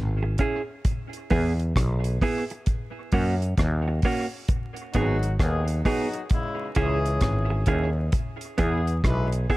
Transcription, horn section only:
4.93 5.31 F#3 medium
4.93 5.30 D#4 medium
4.93 5.30 F#4 loud
5.40 5.63 D#3 medium
5.40 5.63 B3 medium
5.40 5.62 G#4 medium
5.84 6.21 F#3 medium
5.84 6.21 D#4 medium
5.84 6.22 F#4 medium
6.32 6.68 C#3 medium
6.32 6.68 G#3 medium
6.32 6.68 E4 medium
6.77 7.64 E3 medium
6.77 7.64 C#4 medium
6.77 7.64 G#4 medium
8.59 8.95 E3 medium
8.59 8.95 B3 medium
8.59 8.95 G#4 medium
9.04 9.27 G#3 medium
9.04 9.27 E4 medium
9.04 9.27 B4 medium
9.49 9.56 E3 medium
9.49 9.56 B3 medium
9.49 9.56 G#4 medium

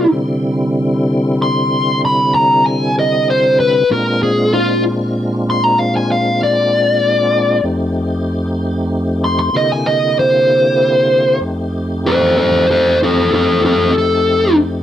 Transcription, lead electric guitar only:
1.42 2.00 C6 medium
2.05 2.33 B5 medium
2.35 2.63 A#5 medium
2.66 2.94 G#5 medium
2.99 3.27 D#5 medium
3.30 3.58 C5 medium
3.60 3.88 B4 medium
3.92 4.20 A#4 medium
4.23 4.51 G#4 medium
4.54 4.82 F4 medium
5.50 5.64 C6 medium
5.64 5.77 A#5 medium
5.79 5.92 F5 medium
5.96 6.09 G#5 medium
6.12 6.40 F5 medium
6.43 7.62 D5 medium
9.24 9.38 C6 medium
9.39 9.53 C6 medium
9.57 9.70 D#5 medium
9.72 9.85 G#5 medium
9.87 10.16 D#5 medium
10.19 11.39 C5 medium
12.06 12.36 A4 medium
12.06 12.36 C5 medium
12.38 12.66 A4 medium
12.38 12.67 C5 medium
12.71 12.98 A4 medium
12.71 12.99 C5 medium
13.03 13.30 F4 medium
13.03 13.31 A4 medium
13.34 13.61 F4 medium
13.34 13.62 A4 medium
13.65 13.92 F4 medium
13.65 13.94 A4 medium
13.98 14.56 A4 loud

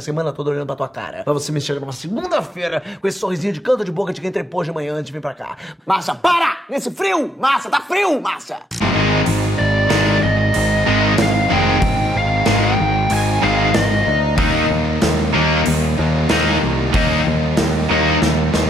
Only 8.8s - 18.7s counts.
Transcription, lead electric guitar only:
9.59 10.23 D5 medium
10.23 11.15 D#5 medium
11.22 11.53 F5 medium
11.53 12.17 G5 medium
12.18 12.61 F5 medium
12.64 13.13 G5 loud
13.13 13.42 G#5 loud
13.44 13.73 F5 medium
13.76 14.20 D#5 medium

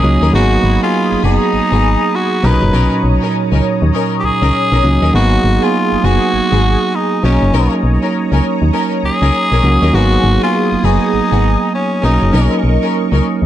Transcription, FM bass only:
0.03 0.18 C#2 medium
0.22 0.31 D#2 medium
0.33 0.58 G#1 loud
0.63 0.78 G#1 medium
1.12 1.17 F#1 soft
1.23 1.39 F#1 medium
1.53 1.61 G#1 soft
1.72 1.97 G#1 medium
2.43 2.59 B1 loud
2.62 2.71 F#1 medium
2.73 2.89 B1 loud
3.04 3.19 B1 medium
3.52 3.61 C#2 medium
3.82 3.91 D#2 loud
4.24 4.31 C#2 soft
4.42 4.51 C#2 medium
4.72 4.81 B1 loud
4.84 4.99 C#2 loud
5.02 5.11 D#2 medium
5.14 5.38 G#1 loud
5.44 5.59 G#1 medium
5.92 5.97 F#1 soft
6.04 6.19 F#1 loud
6.34 6.41 G#1 soft
6.52 6.77 G#1 loud
7.23 7.39 B1 loud
7.42 7.51 F#1 medium
7.54 7.69 B1 loud
7.83 7.98 B1 medium
8.32 8.41 C#2 loud
8.62 8.71 D#2 medium
9.03 9.11 C#2 soft
9.22 9.31 C#2 medium
9.52 9.61 B1 medium
9.63 9.79 C#2 loud
9.82 9.91 D#2 loud
9.93 10.18 G#1 loud
10.23 10.38 G#1 loud
10.72 10.77 F#1 soft
10.83 10.99 F#1 medium
11.14 11.21 G#1 soft
11.32 11.57 G#1 loud
12.03 12.19 B1 loud
12.22 12.31 F#1 medium
12.33 12.49 B1 loud
12.63 12.79 B1 medium
13.12 13.21 C#2 loud
13.42 13.46 D#2 medium

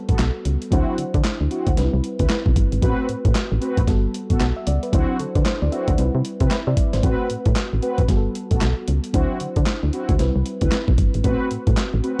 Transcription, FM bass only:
0.09 0.17 A1 medium
0.19 0.31 B1 medium
0.46 0.57 C#2 medium
0.72 0.84 D2 loud
0.98 1.05 D3 medium
1.15 1.22 D3 loud
1.41 1.48 D2 medium
1.67 1.75 D2 medium
1.78 1.89 C2 medium
1.93 2.01 C2 loud
2.20 2.27 D2 medium
2.46 2.54 B1 loud
2.56 2.68 G1 medium
2.72 2.80 G#1 medium
2.83 2.94 A1 loud
3.09 3.16 A2 medium
3.25 3.33 A2 medium
3.52 3.59 A1 medium
3.78 3.85 A1 medium
3.88 4.07 G1 loud
4.30 4.38 A1 medium
4.41 4.53 B1 medium
4.67 4.79 C#2 medium
4.93 5.05 D2 loud
5.20 5.26 D3 soft
5.36 5.43 D3 medium
5.62 5.70 D2 loud
5.88 5.96 D2 medium
5.99 6.10 C2 loud
6.15 6.22 C3 medium
6.41 6.48 C3 medium
6.67 6.75 C3 loud
6.94 7.01 G#1 medium
7.04 7.16 A1 loud
7.31 7.37 A2 soft
7.46 7.54 A2 loud
7.73 7.80 A1 medium
7.99 8.06 A1 medium
8.09 8.28 G1 loud
8.51 8.59 A1 medium
8.62 8.74 B1 loud
8.88 9.00 C#2 medium
9.14 9.26 D2 loud
9.41 9.47 D3 soft
9.57 9.64 D3 loud
9.83 9.91 D2 medium
10.09 10.17 D2 medium
10.20 10.31 C2 medium
10.36 10.43 C2 loud
10.62 10.69 D2 medium
10.88 10.96 B1 loud
10.98 11.10 G1 medium
11.15 11.22 G#1 medium
11.25 11.36 A1 loud
11.51 11.58 A2 medium
11.67 11.75 A2 medium
11.94 12.01 A1 loud

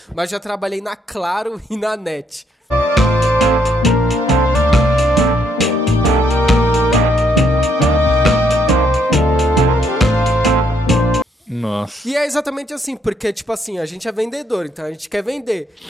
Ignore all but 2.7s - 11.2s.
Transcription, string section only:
2.70 3.81 F4 medium
2.70 3.81 A5 medium
2.70 3.81 D6 medium
3.85 5.58 D4 medium
3.85 5.58 C5 medium
3.85 5.58 F5 loud
5.62 7.34 D#4 medium
5.62 7.34 G5 loud
5.62 7.34 D6 medium
7.37 9.10 D#4 loud
7.37 9.10 G5 loud
7.37 9.10 D6 medium
9.13 10.86 D4 medium
9.13 10.86 C5 medium
9.13 10.86 F5 loud
10.89 11.22 A#3 medium
10.89 11.22 F4 medium
10.89 11.22 D5 loud

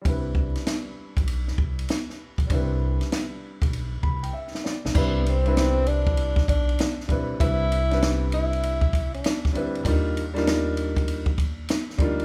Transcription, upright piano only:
0.02 2.44 G3 medium
0.02 2.46 C4 medium
0.02 2.46 D4 medium
0.07 2.47 E4 medium
0.07 2.48 B4 medium
2.47 4.89 G3 medium
2.47 4.90 C4 medium
2.51 4.91 D4 medium
2.51 4.93 E4 medium
2.55 4.93 B4 medium
4.03 4.22 B5 medium
4.23 4.33 G5 medium
4.33 4.62 E5 medium
4.64 4.93 D5 medium
4.94 5.29 G3 medium
4.94 5.30 C4 medium
4.94 5.30 D4 medium
4.94 5.31 E4 medium
4.94 5.31 B4 medium
5.44 6.35 G3 medium
5.44 6.35 C4 medium
5.44 6.36 D4 medium
5.44 6.36 E4 medium
5.44 6.37 B4 medium
7.08 7.34 G3 medium
7.08 7.34 C4 medium
7.08 7.35 D4 medium
7.08 7.35 E4 medium
7.08 7.36 B4 medium
7.38 7.74 G3 medium
7.38 7.75 C4 medium
7.38 7.75 D4 medium
7.38 7.76 E4 medium
7.38 7.76 B4 medium
7.90 8.80 G3 medium
7.90 8.80 C4 medium
7.90 8.81 D4 medium
7.90 8.81 E4 medium
7.90 8.82 B4 medium
9.53 9.79 G3 medium
9.53 9.79 C4 medium
9.53 9.80 D4 medium
9.53 9.80 E4 medium
9.57 9.81 B4 medium
9.83 10.19 G3 medium
9.83 10.19 A#3 medium
9.83 10.20 D4 medium
9.83 10.20 D#4 medium
9.87 10.21 F4 medium
10.34 11.24 G3 medium
10.34 11.25 A#3 medium
10.34 11.26 D4 medium
10.34 11.26 D#4 medium
10.34 11.26 F4 medium
11.98 12.24 G3 medium
11.98 12.24 A#3 medium
11.98 12.24 D4 medium
11.98 12.24 D#4 medium
11.98 12.24 F4 medium

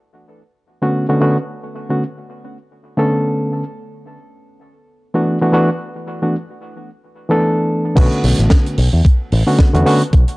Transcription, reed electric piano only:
0.82 1.05 D3 medium
0.82 1.06 A3 medium
0.82 1.06 B3 medium
0.82 1.06 C#4 medium
0.82 1.06 F#4 medium
1.09 1.19 D3 medium
1.09 1.19 A3 medium
1.09 1.19 B3 medium
1.09 1.19 C#4 medium
1.09 1.20 F#4 medium
1.21 1.37 D3 medium
1.21 1.37 A3 medium
1.21 1.37 B3 medium
1.21 1.37 C#4 medium
1.21 1.37 F#4 medium
1.89 2.02 D3 medium
1.89 2.03 A3 medium
1.89 2.03 B3 medium
1.89 2.03 C#4 medium
1.89 2.03 F#4 medium
2.97 3.62 D3 medium
2.97 3.62 A3 medium
2.97 3.63 B3 medium
2.97 3.63 C#4 medium
2.97 3.63 A4 medium
5.14 5.38 E3 medium
5.14 5.38 A3 medium
5.14 5.38 B3 medium
5.14 5.38 D4 medium
5.14 5.38 F#4 medium
5.41 5.51 E3 medium
5.41 5.52 A3 medium
5.41 5.52 B3 medium
5.41 5.52 D4 medium
5.41 5.52 F#4 medium
5.53 5.69 E3 medium
5.53 5.69 A3 medium
5.53 5.69 B3 medium
5.53 5.69 D4 medium
5.53 5.69 F#4 medium
6.22 6.35 E3 medium
6.22 6.35 A3 medium
6.22 6.35 B3 medium
6.22 6.35 D4 medium
6.22 6.35 F#4 medium
7.29 7.94 E3 medium
7.29 7.95 A3 medium
7.29 7.95 B3 medium
7.29 7.95 D4 medium
7.29 7.95 A4 loud
7.95 8.77 D3 loud
7.95 8.78 A3 medium
7.95 8.78 B3 medium
7.95 8.78 C#4 medium
7.95 8.78 F#4 loud
9.47 9.70 D3 medium
9.47 9.70 A3 medium
9.47 9.70 B3 medium
9.47 9.71 C#4 medium
9.47 9.71 F#4 loud
9.73 9.84 D3 medium
9.73 9.84 A3 medium
9.73 9.84 B3 medium
9.73 9.84 C#4 medium
9.73 9.84 F#4 loud
9.85 10.01 D3 medium
9.85 10.01 A3 medium
9.85 10.02 B3 medium
9.85 10.02 C#4 medium
9.85 10.02 F#4 medium

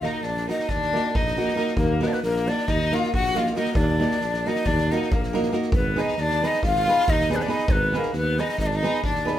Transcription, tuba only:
0.23 0.51 A#1 loud
0.69 0.97 D#2 medium
1.15 1.52 A#1 medium
1.76 2.04 D#2 loud
2.23 2.50 A#1 loud
2.68 2.96 D#2 loud
3.14 3.51 A#1 medium
3.76 4.03 D#2 loud
4.21 4.48 A#1 loud
4.66 4.93 D#2 loud
5.12 5.48 A#1 medium
5.72 5.99 G#1 loud
6.17 6.45 D#2 loud
6.63 6.90 G#1 loud
7.08 7.44 D#2 loud
7.68 7.95 G#1 loud
8.13 8.40 D#2 loud
8.59 8.86 G#1 loud
9.03 9.38 D#2 medium

